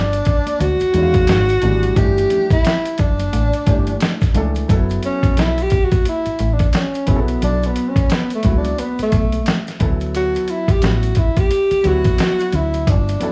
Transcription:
Already playing: G1 D4
0.13 closed hi-hat, maracas
0.25 kick, closed hi-hat, low conga, maracas
0.46 closed hi-hat, high conga, maracas
0.60 D2 F#4, closed hi-hat, maracas
0.80 muted fingered electric bass stroke, closed hi-hat, maracas
0.93 E2 D#3 G#3 C#4 E4, closed hi-hat, maracas
1.02 F5
1.14 kick, closed hi-hat, high conga, maracas
1.27 G#1, snare, closed hi-hat, maracas
1.48 closed hi-hat, maracas
1.61 G#1 E3 G3 A3 D4, closed hi-hat, low conga, maracas
1.83 closed hi-hat, maracas
1.95 G1 E3 A3 D4 G4, kick, closed hi-hat, maracas
2.17 closed hi-hat, maracas
2.30 closed hi-hat, low conga, maracas
2.50 E4, kick, closed hi-hat, high conga, maracas
2.64 snare, closed hi-hat, maracas
2.85 closed hi-hat, maracas
2.98 F#1 D4, kick, closed hi-hat, low conga, maracas
3.19 closed hi-hat, high conga, maracas
3.33 A1, closed hi-hat, maracas
3.53 closed hi-hat, maracas
3.66 G1 E3 A3 C#4 G4, kick, closed hi-hat, maracas
3.74 D4
3.87 closed hi-hat, high conga, maracas
4.00 snare, closed hi-hat, maracas
4.21 kick, snare, closed hi-hat, maracas
4.34 C#2 E3 A3 D4 A4, closed hi-hat, low conga, maracas
4.55 closed hi-hat, maracas
4.68 F#1 F#3 B3 E4 A4, kick, closed hi-hat, maracas
4.89 closed hi-hat, maracas
5.03 C#4, closed hi-hat, maracas
5.23 kick, closed hi-hat, high conga, maracas
5.37 B1 E4, snare, closed hi-hat, maracas
5.58 closed hi-hat, maracas
5.63 G4
5.70 kick, closed hi-hat, low conga, maracas
5.85 F#4
5.92 kick, closed hi-hat, high conga, maracas
6.05 E4, closed hi-hat, high conga, maracas
6.26 muted fingered electric bass stroke, closed hi-hat, maracas
6.39 A1, closed hi-hat, maracas
6.53 D4
6.59 kick, closed hi-hat, high conga, maracas
6.70 D4, closed hi-hat
6.75 C#4, snare, maracas
6.94 closed hi-hat, maracas
7.06 B1 F#3 B3 E4 G#4, kick, closed hi-hat, low conga, maracas
7.16 A4
7.21 B3
7.28 closed hi-hat, maracas
7.42 B1 D4, closed hi-hat, maracas
7.62 closed hi-hat, maracas
7.67 B3
7.76 closed hi-hat, maracas
7.89 C#4
7.96 kick, closed hi-hat, high conga, maracas
8.10 B3, snare, closed hi-hat, maracas
8.30 closed hi-hat, maracas
8.34 A3
8.43 C#2 F#3 B3 E4 F#4, kick, closed hi-hat, low conga, maracas
8.57 D4
8.65 closed hi-hat, high conga, maracas
8.78 B3, closed hi-hat, high conga, maracas
8.98 A3, muted fingered electric bass stroke, closed hi-hat, maracas
9.12 B1, kick, closed hi-hat, maracas
9.32 closed hi-hat, high conga, maracas
9.46 snare, closed hi-hat, maracas
9.67 snare, closed hi-hat, maracas
9.79 D2 E3 B3 E4 A4, kick, closed hi-hat, low conga, maracas
9.86 F#3
10.00 closed hi-hat, maracas
10.14 F#4, closed hi-hat, maracas
10.34 closed hi-hat, maracas
10.48 E4, closed hi-hat, maracas
10.68 G4, kick, closed hi-hat, high conga, maracas
10.81 A1 F#3 B3 E4 F#4, snare, closed hi-hat, maracas
11.03 closed hi-hat, maracas
11.15 E4, kick, closed hi-hat, low conga, maracas
11.37 G4, kick, closed hi-hat, high conga, maracas
11.51 closed hi-hat, high conga, maracas
11.71 muted fingered electric bass stroke, closed hi-hat, maracas
11.83 D2 F#3 B3 E4 F#4, closed hi-hat, maracas
12.04 kick, closed hi-hat, high conga, maracas
12.18 snare, closed hi-hat, maracas
12.39 closed hi-hat, maracas
12.53 D2 E4, closed hi-hat, low conga, maracas
12.74 closed hi-hat, maracas
12.87 G1 D4, kick, closed hi-hat, maracas
13.08 closed hi-hat, high conga, maracas
13.20 F#3 B3 E4 A4, closed hi-hat, low conga, maracas

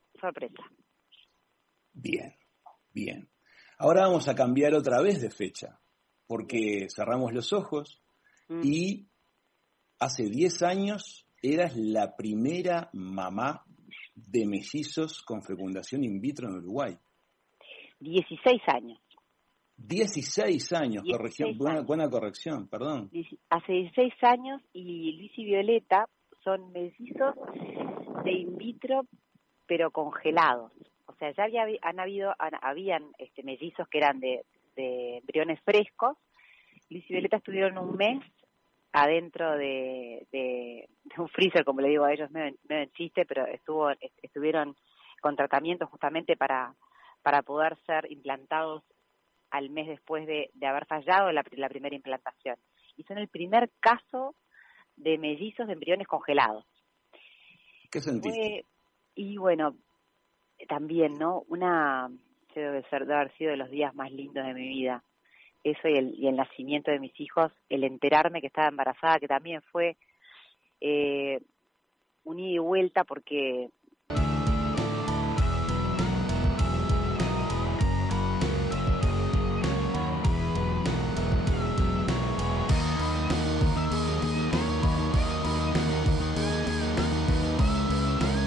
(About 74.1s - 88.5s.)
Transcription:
Already playing: D3 A3 D4
74.15 D2 E3 A3 G#4 E5, kick, ride
74.47 D2 D3 A3 G#4, kick, ride
74.75 A2 A3 D4 A4 D5, snare, ride
75.08 D2 E4 A4 B4, ride
75.37 E1 E2 E3 G#4 E5, kick, ride
75.68 E1 F#3 B3 B4, snare, ride
75.98 B1 F#3 G#3 A#4 F#5, snare, ride
76.29 E1 B3 E4 A#4, ride
76.44 kick
76.58 E1 F#3 G#3 G#4 E5, kick, ride
76.89 E1 F#3 B3 G#4, kick, ride
77.19 B1 G#3 E4 A#4 D#5, snare, ride
77.50 E1 E4 G#4 B4, ride
77.79 F#1 F#2 A#4 A#5, kick, ride
78.10 F#1 F#3 A#3 F#5 B5, ride
78.41 C#2 F#3 A#3 A#4, snare, ride
78.71 F#1 C#4 A#4 E5, ride
78.87 kick
79.01 F#1 F#3 A#3 G#4 D#5, kick, ride
79.33 F#1 F#3 A#3 G#4, kick, ride
79.63 C#2 A#3 C#4 A#4 C#5, snare, ride
79.94 D#2 F#4 B5, ride
80.24 E1 E2 E3 G#4 B4, kick, ride
80.55 E1 F#3 B3 B4, ride
80.85 B1 F#3 G#3 A#4 F#5, snare, ride
81.16 E1 B3 E4 A#4, ride
81.32 kick
81.47 E1 F#3 G#3 G#4 E5, kick, ride
81.78 E1 F#3 B3 G#4, kick, ride
82.07 B1 G#3 E4 A#4 C#5, snare, ride
82.38 E1 F#4 G#4 B4, ride
82.68 D#2 D#3 F#3 A#3 D#4 A#4 D#5, kick, crash
82.99 D#2 D#3 A#3 D#4 B5, crash
83.15 F#3 A#3 D#4
83.30 D#2 D#3 F#3 A#3 D#4 A#4 F#5, snare, crash
83.45 A#3 D#4
83.61 D#2 D#3 F#3 A#3 D#4 A#4, muted distorted electric guitar stroke, kick, crash
83.76 A#3 D#4 E5, muted overdriven electric guitar stroke
83.91 D#2 G#4 E5, crash
84.02 D#4 D#5
84.07 F#3 A#3 D#4
84.22 D#2 D#3 A#3 D#4 G#4, muted overdriven electric guitar stroke, snare, crash
84.36 F#3 A#3 D#4
84.51 D#2 D#3 F#3 A#3 D#4 A#4 C#5, snare, crash
84.55 D#4
84.68 A#3 D#4
84.81 D#2 D#3 F#3 A#3 D#4 B5, kick, crash
84.96 F#3 A#3 D#4
85.01 A#3
85.12 D#2 D#3 F#3 A#3 D#4 A#4 D#5, kick, crash
85.16 D#4
85.44 D#2 D#3 A#3 D#4 B5, crash
85.58 F#3 A#3 D#4
85.73 D#2 D#3 F#3 A#3 D#4 A#4 F#5, snare, crash
85.90 A#3 D#4
86.04 D#2 D#3 F#3 A#3 D#4 A#4, muted distorted electric guitar stroke, kick, crash
86.20 A#3 D#4, muted overdriven electric guitar stroke
86.36 D#2 G#4 G#5, crash
86.50 F#3 A#3 D#4
86.66 D#2 D#3 A#3 D#4 G#4, muted overdriven electric guitar stroke, snare, crash
86.81 F#3 A#3 D#4 F#5
86.97 D#2 D#3 F#3 A#3 D#4 A#4 F#5, snare, crash
87.12 A#3 D#4
87.28 D#2 D#3 F#3 A#3 D#4 B4, kick, crash
87.42 A#3 D#4
87.46 F#3
87.58 C#2 C#3 G#3 C#4 E4 A#4 E5, kick, crash
87.88 C#2 C#3 G#3 C#4 B4, crash
88.04 G#3 C#4 E4
88.19 C#2 C#3 G#3 C#4 E4 A#4 G#5, snare, crash
88.35 G#3 C#4

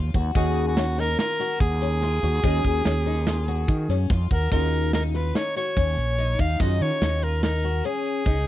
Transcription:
Already playing: D#2 F4
0.14 D#2 F#4, kick, closed hi-hat, shaker
0.34 D#2 D#3 C#4 F#4 G#4, kick, closed hi-hat, shaker
0.56 closed hi-hat
0.68 F#4
0.77 C#4, snare, closed hi-hat, shaker
0.98 D#4 A#4, snare, closed hi-hat
1.19 F4 A#4, snare, closed hi-hat, shaker
1.40 F#4, snare, closed hi-hat
1.60 D#2 G#4, kick, closed hi-hat, shaker
1.81 C#4, closed hi-hat, shaker
2.02 F4, snare, closed hi-hat
2.23 D#2 F#4, closed hi-hat, shaker
2.43 D#2 D#3 C#4 F#4 G#4, kick, closed hi-hat, shaker
2.65 D#2, kick, closed hi-hat
2.85 D#2 C#4, snare, closed hi-hat, shaker
3.06 D#4, closed hi-hat, shaker
3.27 F4, snare, closed hi-hat, shaker
3.48 F#4, closed hi-hat, shaker
3.68 D#3, kick, closed hi-hat, shaker
3.89 F#2 C#4, snare, closed hi-hat, shaker
4.10 F2 F4, kick, snare, closed hi-hat
4.31 D#2 F#4 A#4, kick, closed hi-hat, shaker
4.51 D#2 D#3 C#4 D#4 F4 F#4 G#4 A#4, kick, closed hi-hat
4.73 closed hi-hat
4.93 D#4 A#4, snare, closed hi-hat
5.14 F4 B4, snare, closed hi-hat
5.35 D#4 C#5, snare, closed hi-hat
5.56 F#4 C#5, snare, closed hi-hat
5.77 D#2 C#4, kick, closed hi-hat
5.97 A#1, closed hi-hat
6.18 D#4, closed hi-hat
6.39 D#2 D#4 F5, kick, closed hi-hat
6.59 F#2 D#3 C#4 D#4 F4 F#4 G#4 D#5, kick, closed hi-hat
6.81 D#3 C#5, closed hi-hat
7.01 D#2 D#4, snare, closed hi-hat
7.22 F4 A#4, closed hi-hat
7.43 D#4 A#4, snare, closed hi-hat
7.64 F#4, closed hi-hat
7.85 C#4 G#4, closed hi-hat
8.05 closed hi-hat
8.26 C#2 D#4, kick, closed hi-hat

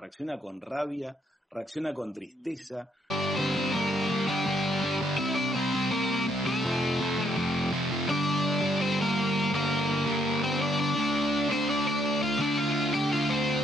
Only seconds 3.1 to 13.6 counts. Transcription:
Already playing: G2 D3 G3 D4 D5
3.36 G2 D3 G3 C4 C5
3.56 G2 D3 G3
3.72 G2 D3 G3 A#3 A#4
4.09 G2 D3 G3
4.27 G2 D3 G3 G4
4.46 G2 D3 G3
4.83 G2 D3 G3
5.01 G2 D3 G3
5.18 C3 G3 C4 E4 E5
5.35 D4 D5
5.54 C3 G3 C4 C5
5.73 C3 G3 C4
5.91 C3 G3 A#3 C4 A#4
6.27 C3 G3 C4
6.45 C3 G3 A3 C4 A4
6.64 F2 C3 F3
7.00 F2 C3 F3
7.18 F2 C3 F3
7.30 G4
7.36 F2 C3 F3
7.72 F2 C3 F3
7.91 F2 C3 F3
8.07 G2 D3 G3 D4 D5
8.61 G2 D3 G3
8.81 C4 C5
9.01 A#3 A#4
9.51 G2 D3 G3 A#3
9.55 A#4
10.06 G2 D3 G3
10.43 C4 C5
10.62 D4 D5
10.80 D4 D5
10.95 D3 A3 D4
11.49 A3 C4 D4 C5
11.53 D3
11.69 D4 D5
11.87 D4 D5
12.23 F4 F5
12.38 D3 A3 D4 D5
12.58 F4 F5
12.93 D3 A3 D4 G4 G5
13.13 F4 F5
13.29 C4 C5

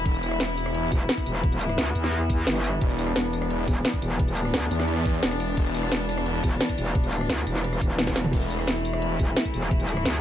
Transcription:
Already playing: E3 B3 E4
0.06 E1, kick, closed hi-hat
0.14 tambourine
0.23 closed hi-hat, tambourine
0.31 cross-stick, closed hi-hat
0.40 snare, closed hi-hat
0.57 closed hi-hat, tambourine
0.66 cross-stick
0.75 closed hi-hat
0.92 E1, kick, closed hi-hat, tambourine
1.00 closed hi-hat
1.09 snare, closed hi-hat
1.18 kick, tambourine
1.26 E1, closed hi-hat, tambourine
1.35 cross-stick
1.43 kick, closed hi-hat
1.52 tambourine
1.61 closed hi-hat, tambourine
1.69 cross-stick, closed hi-hat
1.78 D2, snare, closed hi-hat
1.95 E2, closed hi-hat, tambourine
2.04 cross-stick, snare
2.12 closed hi-hat
2.21 cross-stick
2.30 kick, closed hi-hat, tambourine
2.38 closed hi-hat
2.47 G1, snare, closed hi-hat
2.56 cross-stick, tambourine
2.64 closed hi-hat, tambourine
2.81 E1 D4, kick, closed hi-hat
2.90 tambourine
2.99 closed hi-hat, tambourine
3.07 cross-stick, closed hi-hat
3.16 snare, closed hi-hat
3.33 closed hi-hat, tambourine
3.42 cross-stick
3.50 closed hi-hat
3.68 E1, kick, closed hi-hat, tambourine
3.76 closed hi-hat
3.85 snare, closed hi-hat
3.93 kick, tambourine
4.02 E1, closed hi-hat, tambourine
4.11 cross-stick
4.19 kick, closed hi-hat
4.28 tambourine
4.37 closed hi-hat, tambourine
4.45 cross-stick, closed hi-hat
4.54 D2, snare, closed hi-hat
4.71 E2, closed hi-hat, tambourine
4.80 cross-stick, snare
4.88 closed hi-hat
4.97 cross-stick
5.05 kick, closed hi-hat, tambourine
5.14 closed hi-hat
5.23 E1, snare, closed hi-hat
5.31 cross-stick, tambourine
5.40 closed hi-hat, tambourine
5.57 E1, kick, closed hi-hat
5.66 tambourine
5.74 closed hi-hat, tambourine
5.83 cross-stick, closed hi-hat
5.92 snare, closed hi-hat
6.09 closed hi-hat, tambourine
6.18 cross-stick
6.26 closed hi-hat
6.43 E1, kick, closed hi-hat, tambourine
6.52 closed hi-hat
6.61 snare, closed hi-hat
6.69 kick, tambourine
6.78 E1, closed hi-hat, tambourine
6.86 cross-stick
6.95 kick, closed hi-hat
7.04 tambourine
7.12 closed hi-hat, tambourine
7.21 cross-stick, closed hi-hat
7.30 D2, snare, closed hi-hat
7.38 tambourine
7.47 E1, closed hi-hat, tambourine
7.56 cross-stick, snare
7.64 closed hi-hat
7.73 cross-stick, tambourine
7.81 E1, kick, closed hi-hat, tambourine
7.90 closed hi-hat
7.99 snare, closed hi-hat, high tom
8.07 kick, cross-stick, snare, tambourine
8.16 snare, closed hi-hat, tambourine
8.24 mid tom
8.33 E1 A3 E4, kick, closed hi-hat, crash
8.42 tambourine
8.50 closed hi-hat, tambourine
8.59 cross-stick, closed hi-hat
8.68 snare, closed hi-hat
8.85 closed hi-hat, tambourine
8.93 cross-stick
9.02 closed hi-hat
9.19 E1, kick, closed hi-hat, tambourine
9.28 closed hi-hat
9.37 snare, closed hi-hat
9.45 kick, tambourine
9.54 E1, closed hi-hat, tambourine
9.62 cross-stick
9.71 kick, closed hi-hat
9.80 tambourine
9.88 closed hi-hat, tambourine
9.97 cross-stick, closed hi-hat
10.05 D2, snare, closed hi-hat

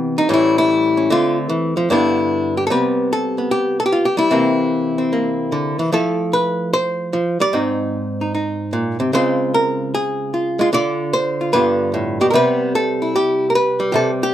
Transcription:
Already playing: C3 E3 B3 G4
0.18 D#4
0.29 A2 E3 G3 C#4
0.34 E4
0.58 E4
0.97 C#4
1.10 D3 A3 C4 F4
1.49 E3
1.77 F3
1.90 G2 D3 B3 D4 E4
2.57 G4
2.67 C3 A4
2.71 G3 B3 B4
3.13 A4
3.38 B3
3.51 G4
3.80 A4
3.86 G4
3.92 F4
4.05 G4
4.17 G3 E4
4.31 C3 E3 A#3 C4
4.98 C4
5.13 A#3
5.52 D3
5.79 E3
5.92 F3 A3 E4 A4
6.33 B4
6.73 C5
7.13 F3
7.40 G3 D5
7.53 G#2 C4 D#4
8.21 D#4
8.35 D#4
8.73 A#2
9.00 C3
9.13 C#3 G#3 C4 F4 C5
9.54 A#4
9.94 G#4
10.34 F4
10.59 G#3 F4
10.73 D3 D4 F4 D5
11.13 C5
11.41 F4
11.53 G2 D3 B3 F4 B4
11.94 A2
12.21 B2 G4
12.30 C3 G3 A#4
12.35 B3 B4
12.75 A4
13.02 E4
13.16 G4
13.50 A#4
13.55 B4
13.80 G3
13.92 C3 G4 A4
14.23 G4

